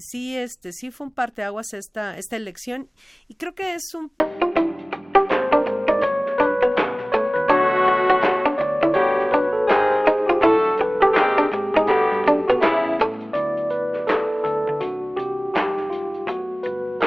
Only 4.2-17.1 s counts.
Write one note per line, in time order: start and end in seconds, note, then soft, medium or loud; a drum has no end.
4.20 4.46 F1 loud
4.20 4.52 G3 medium
4.20 4.53 G#3 soft
4.20 4.33 D#4 medium
4.20 4.53 D#4 medium
4.20 4.74 G4 medium
4.20 open hi-hat medium
4.42 4.50 F4 medium
4.42 closed hi-hat soft
4.56 4.87 E1 medium
4.56 5.26 F#3 medium
4.56 5.26 G3 medium
4.56 5.26 D4 medium
4.56 4.69 E4 medium
4.56 kick loud
4.56 closed hi-hat medium
4.79 closed hi-hat soft
4.92 5.24 E1 medium
4.92 muted hollow-body jazz guitar stroke soft
4.92 closed hi-hat medium
5.15 5.24 G4 medium
5.15 snare soft
5.29 5.61 G#1 medium
5.29 5.99 G3 soft
5.29 5.99 A#3 medium
5.29 5.99 C4 medium
5.29 5.52 C5 loud
5.29 snare loud
5.29 clap medium
5.29 closed hi-hat medium
5.51 5.61 D4 medium
5.51 5.89 A#4 medium
5.66 5.85 G#2 medium
5.66 muted hollow-body jazz guitar stroke soft
5.66 kick medium
5.66 closed hi-hat medium
5.88 6.01 G#2 medium
5.88 5.97 D#4 medium
5.88 6.03 D5 loud
5.88 kick medium
6.01 6.22 G1 medium
6.01 6.71 F#3 medium
6.01 6.72 A3 medium
6.01 6.72 B3 medium
6.01 6.40 C#5 loud
6.01 muted hollow-body jazz guitar stroke soft
6.01 kick medium
6.01 closed hi-hat medium
6.26 muted fingered electric bass stroke soft
6.26 snare soft
6.38 6.70 G1 medium
6.38 6.53 D4 medium
6.38 7.08 B4 loud
6.38 kick medium
6.38 snare soft
6.38 closed hi-hat medium
6.62 6.71 B3 medium
6.74 6.95 A1 loud
6.74 7.44 C#3 medium
6.74 7.45 G3 medium
6.74 7.45 B3 medium
6.74 snare loud
6.74 clap medium
6.74 closed hi-hat medium
6.98 7.10 B1 medium
6.98 snare soft
7.12 7.26 A3 medium
7.12 7.35 C#5 medium
7.12 closed hi-hat medium
7.34 7.47 D#2 medium
7.34 7.40 B4 medium
7.34 closed hi-hat soft
7.48 8.40 D2 loud
7.48 8.56 B2 medium
7.48 8.91 E3 medium
7.48 8.91 F#3 soft
7.48 8.56 A3 medium
7.48 8.91 B3 medium
7.48 7.62 D4 medium
7.48 8.56 F#4 medium
7.48 8.62 C#5 loud
7.48 kick loud
7.48 closed hi-hat medium
7.85 muted hollow-body jazz guitar stroke soft
7.85 closed hi-hat medium
8.10 8.18 F#4 medium
8.21 snare loud
8.21 clap medium
8.21 closed hi-hat medium
8.45 8.54 D4 medium
8.58 8.78 D2 medium
8.58 8.96 D5 medium
8.58 muted hollow-body jazz guitar stroke soft
8.58 kick medium
8.58 closed hi-hat soft
8.81 8.94 D3 loud
8.81 8.91 E4 medium
8.81 kick medium
8.93 9.27 G1 medium
8.93 9.31 D3 medium
8.93 9.64 A3 soft
8.93 9.31 B3 medium
8.93 9.64 B3 medium
8.93 9.64 F#4 medium
8.93 9.31 G4 medium
8.93 9.32 C#5 loud
8.93 kick medium
8.93 closed hi-hat medium
9.19 snare soft
9.31 9.70 A1 medium
9.31 9.46 D4 medium
9.31 9.54 B4 loud
9.31 kick medium
9.31 closed hi-hat medium
9.53 9.68 A4 medium
9.67 10.31 F1 medium
9.67 10.04 D#3 medium
9.67 10.38 G#3 medium
9.67 10.04 C4 medium
9.67 10.38 D#4 medium
9.67 10.25 G4 medium
9.67 10.04 G#4 medium
9.67 10.02 C5 medium
9.67 muted hollow-body jazz guitar stroke soft
9.67 snare loud
9.67 clap loud
9.67 closed hi-hat medium
9.91 snare soft
10.05 10.19 D#4 medium
10.05 10.27 G#4 medium
10.05 closed hi-hat medium
10.26 10.37 F4 medium
10.26 10.42 G4 medium
10.40 10.73 E1 loud
10.40 10.93 F#3 medium
10.40 10.93 G3 medium
10.40 10.77 A3 medium
10.40 10.93 D4 medium
10.40 10.56 E4 medium
10.40 10.77 F#4 medium
10.40 10.77 A4 medium
10.40 10.59 A4 medium
10.40 kick loud
10.40 closed hi-hat medium
10.64 closed hi-hat soft
10.77 11.09 E1 loud
10.77 10.99 B4 medium
10.77 muted hollow-body jazz guitar stroke soft
10.77 closed hi-hat medium
11.00 11.10 G4 medium
11.00 11.15 A4 medium
11.00 snare soft
11.14 11.46 G#1 medium
11.14 11.50 D#3 medium
11.14 11.85 A#3 medium
11.14 11.50 C4 medium
11.14 11.85 C4 medium
11.14 11.50 G4 medium
11.14 11.52 G4 medium
11.14 11.53 G#4 medium
11.14 snare loud
11.14 clap medium
11.14 closed hi-hat medium
11.38 11.46 D4 medium
11.52 11.70 G#2 medium
11.52 11.74 G4 medium
11.52 muted hollow-body jazz guitar stroke soft
11.52 kick medium
11.52 closed hi-hat soft
11.74 11.87 G#2 loud
11.74 11.84 D#4 medium
11.74 11.89 G#4 medium
11.74 kick medium
11.87 12.07 G1 loud
11.87 12.23 D3 medium
11.87 12.58 A3 soft
11.87 12.23 B3 medium
11.87 12.58 B3 medium
11.87 12.46 F#4 medium
11.87 12.23 G4 medium
11.87 12.26 A4 medium
11.87 muted hollow-body jazz guitar stroke soft
11.87 kick medium
11.87 closed hi-hat medium
12.11 12.23 G2 loud
12.11 snare soft
12.24 12.43 F#2 medium
12.24 12.40 D4 medium
12.24 12.48 G4 medium
12.24 kick medium
12.24 snare soft
12.24 closed hi-hat medium
12.48 12.60 B1 medium
12.48 12.57 B3 medium
12.48 12.61 F#4 medium
12.60 12.80 A1 loud
12.60 12.97 C#3 medium
12.60 13.31 G3 medium
12.60 12.96 B3 medium
12.60 13.31 B3 medium
12.60 13.31 C#4 medium
12.60 12.97 E4 medium
12.60 12.96 E4 medium
12.60 snare loud
12.60 clap medium
12.60 closed hi-hat medium
12.84 12.96 A1 medium
12.99 13.29 A2 loud
12.99 13.13 A3 medium
12.99 closed hi-hat medium
13.21 closed hi-hat soft
13.33 14.26 D2 medium
13.33 14.40 F#3 soft
13.33 14.40 B3 soft
13.33 14.41 E4 medium
13.33 13.68 D5 loud
13.33 kick medium
13.33 closed hi-hat medium
13.57 closed hi-hat soft
13.70 14.08 B4 medium
13.70 closed hi-hat medium
13.93 snare soft
14.07 14.24 A4 medium
14.07 snare loud
14.07 clap medium
14.07 closed hi-hat medium
14.44 14.63 D2 medium
14.44 14.81 A4 medium
14.44 kick medium
14.44 closed hi-hat soft
14.67 14.80 D3 medium
14.67 kick medium
14.80 15.12 C2 loud
14.80 15.50 E3 soft
14.80 15.51 A#3 soft
14.80 15.51 D4 medium
14.80 15.14 F#4 medium
14.80 kick medium
14.80 closed hi-hat medium
15.16 15.49 C2 medium
15.16 15.53 G4 medium
15.16 kick medium
15.16 closed hi-hat medium
15.54 16.28 F1 medium
15.54 16.24 G3 medium
15.54 16.24 G#3 soft
15.54 16.24 D#4 medium
15.54 15.91 G4 medium
15.54 snare loud
15.54 clap medium
15.54 closed hi-hat medium
15.77 snare soft
15.90 16.24 F4 medium
15.90 closed hi-hat medium
16.14 closed hi-hat soft
16.27 16.58 G1 loud
16.27 16.97 F#3 medium
16.27 16.97 A3 soft
16.27 16.97 B3 medium
16.27 16.61 F#4 medium
16.27 kick loud
16.27 closed hi-hat medium
16.63 17.02 G1 loud
16.63 17.01 B4 medium
16.63 closed hi-hat medium
17.00 17.07 G#1 medium
17.00 17.07 G3 medium
17.00 17.07 A#3 medium
17.00 17.07 C4 medium
17.00 17.07 A#4 medium
17.00 snare loud
17.00 clap medium
17.00 closed hi-hat medium